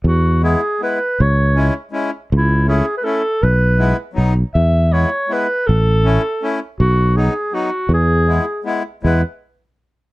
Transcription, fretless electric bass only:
\new Staff \with { instrumentName = "Fretless electric bass" } { \clef bass \time 3/4 \key e \major \tempo 4 = 161 e,2 r4 | cis,2 r4 | cis,2 r4 | b,,2 b,,4 |
e,2 r4 | a,,2 r4 | b,,2 r4 | e,2 r4 |
e,8 r2 r8 | }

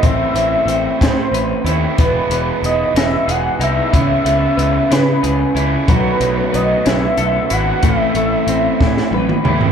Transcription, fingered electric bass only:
\new Staff \with { instrumentName = "Fingered electric bass" } { \clef bass \time 6/8 \key a \lydian \tempo 4. = 62 a,,8 a,,8 a,,8 a,8 a,,8 dis,8 | e,,8 e,,8 e,,8 e,,8 e,,8 c,8 | cis,8 cis,8 cis,8 cis8 cis,8 cis,8 | b,,8 b,,8 b,,8 b,,8 b,,8 gis,,8 |
a,,8 a,,8 a,,8 a,8 a,,8 dis,8 | }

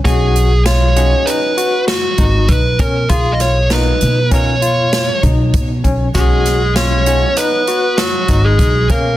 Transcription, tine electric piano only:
\new Staff \with { instrumentName = "Tine electric piano" } { \time 5/4 \key b \lydian \tempo 4 = 98 fis'4 eis'4 dis'8 fis'4 dis'4 cis'8 | eis'4 dis'4 cis'8 eis'4 dis'4 cis'8 | fis'4 eis'4 dis'8 fis'4 dis'4 cis'8 | }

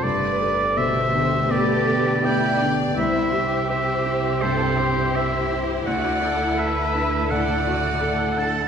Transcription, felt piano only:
\new Staff \with { instrumentName = "Felt piano" } { \time 4/4 \key g \major \tempo 4 = 83 g,8 a'8 b,8 d8 b8 a'8 b8 d8 | c,8 g'8 c''8 e'8 g,8 g'8 c''8 e'8 | d,8 e'8 a'8 d'8 a,8 e'8 a'8 d'8 | }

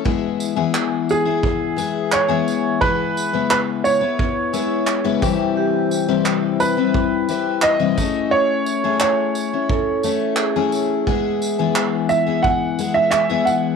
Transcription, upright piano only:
\new Staff \with { instrumentName = "Upright piano" } { \time 4/4 \key e \major \tempo 4 = 87 r4. gis'4. cis''4 | b'4 b'8 cis''2 r8 | r4. b'4. dis''4 | cis''4 cis''2~ cis''8 r8 |
r4. e''8 fis''8. e''16 e''8 fis''8 | }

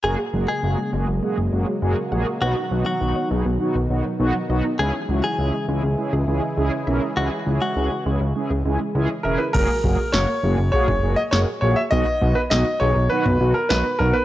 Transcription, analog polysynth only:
\new Staff \with { instrumentName = "Analog polysynth" } { \time 4/4 \key fis \mixolydian \tempo 4 = 101 <ais fis' gis'>16 r16 <ais fis' gis'>16 r16 <ais fis' gis'>16 r16 <ais fis' gis'>16 r16 <ais fis' gis'>16 r16 <ais fis' gis'>16 r16 <ais fis' gis'>16 r16 <ais fis' gis'>16 r16 | <b dis' fis'>16 r16 <b dis' fis'>16 r16 <b dis' fis'>16 r16 <b dis' gis'>16 r16 <b dis' fis'>16 r16 <b dis' fis'>16 r16 <b dis' fis'>16 r16 <b dis' fis'>16 r16 | <cis' e' gis'>16 r16 <cis' e' fis'>16 r16 <cis' e' gis'>16 r16 <cis' e' gis'>16 r16 <cis' e' gis'>16 r16 <cis' e' gis'>16 r16 <cis' e' gis'>16 r16 <cis' e' ais'>16 r16 | <cis' e' gis'>16 r16 <cis' e' gis'>16 r16 <cis' e' gis'>16 r16 <cis' e' gis'>16 r16 <cis' e' gis'>16 r16 <cis' e' gis'>16 r16 <cis' e' gis'>16 r16 <cis' e' gis'>16 r16 |
<ais fis' gis'>16 r16 <ais fis' gis'>16 r16 <ais fis' ais'>16 r16 <ais fis' gis'>16 r16 <ais fis' gis'>16 r16 <ais fis' gis'>16 r16 <ais fis' gis'>16 r16 <ais fis' gis'>16 r16 | <b dis' fis'>16 r16 <b dis' fis'>16 r16 <b dis' fis'>16 r16 <b dis' gis'>16 r16 <b dis' fis'>16 r16 <b dis' fis'>16 r16 <b dis' fis'>16 r16 <b dis' fis'>16 r16 | }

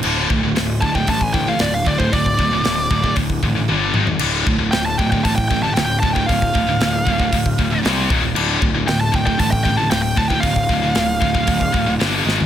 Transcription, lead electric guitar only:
\new Staff \with { instrumentName = "Lead electric guitar" } { \time 4/4 \key d \phrygian \tempo 4 = 116 r4. a''16 g''16 a''16 gis''16 g''16 f''16 d''16 f''16 d''16 c''16 | d''2 r2 | r4 g''16 a''16 g''16 g''16 a''16 g''16 g''16 a''16 g''16 g''16 a''16 g''16 | f''2. r4 |
r4 g''16 a''16 g''16 g''16 a''16 g''16 g''16 a''16 g''16 g''16 a''16 g''16 | f''2. r4 | }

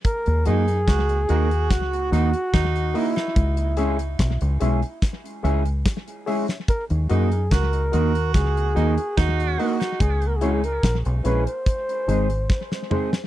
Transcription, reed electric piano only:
\new Staff \with { instrumentName = "Reed electric piano" } { \time 4/4 \key cis \dorian \tempo 4 = 72 r8 <fis' ais' dis''>16 r8 <ais' dis''>16 <fis' ais' dis''>16 r8. <fis' ais' dis''>16 r8. <fis' ais' dis''>16 <ais' dis''>16 | r8 <gis' cis'' e''>16 r8 <cis'' e''>16 <gis' cis'' e''>16 r8. <gis' cis'' e''>16 r8. <gis' cis'' e''>16 r16 | r8 <fis' ais' dis''>16 r8 <ais' dis''>16 <fis' ais' dis''>16 r8. <fis' ais' dis''>16 r8. <fis' ais' dis''>16 r16 | r8 <e' gis' cis''>16 r8 <gis' cis''>16 <e' gis' cis''>16 r8. <dis' gis' bis'>16 r8. <dis' gis' bis'>16 r16 | }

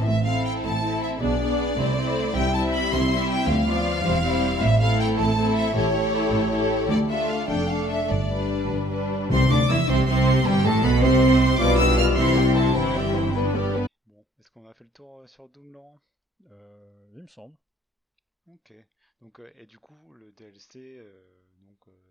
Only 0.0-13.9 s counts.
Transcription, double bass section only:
\new Staff \with { instrumentName = "Double bass section" } { \clef bass \time 6/8 \key a \minor \tempo 4. = 104 a,,4. a,,4. | b,,4. c,4. | c,4. c,4. | d,4. e,,4. |
\key c \major a,,4. a,,4. | a,,4. a,,4. | d,4. f,,4. | g,,4. g,,4. |
c,8 d,8 e,8 c,8 c,4 | g,,8 a,,8 b,,8 c,4. | b,,4. c,4. | g,,2~ g,,8 r8 | }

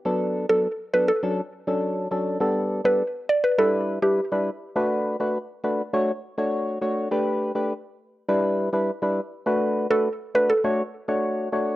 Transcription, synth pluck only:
\new Staff \with { instrumentName = "Synth pluck" } { \time 4/4 \key b \minor \tempo 4 = 102 r8. a'16 r8 b'16 a'16 r2 | r8. b'16 r8 d''16 b'16 a'16 r8 g'16 r4 | r1 | r1 |
r8. a'16 r8 b'16 a'16 r2 | }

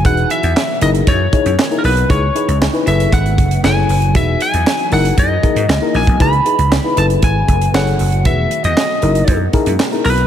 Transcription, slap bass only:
\new Staff \with { instrumentName = "Slap bass" } { \clef bass \time 4/4 \key fis \dorian \tempo 4 = 117 e,,8 r16 e,16 r8 fis,,8 fis,8 r16 fis,16 r8 b,,8 | cis,8 r16 cis,8 r16 fis,,8 gis,,8 fis,,8 fis,,8 fis,,8 | e,,8 r16 e,16 r8 fis,,8 fis,8 r16 gis,16 cis,16 r16 ais,,16 b,,16 | cis,8 r16 cis,8 r16 fis,,8 gis,,8 fis,,8 fis,,8 fis,,8 |
e,,8 r16 e,16 r8 fis,,8 fis,8 r16 fis,16 r8 b,,8 | }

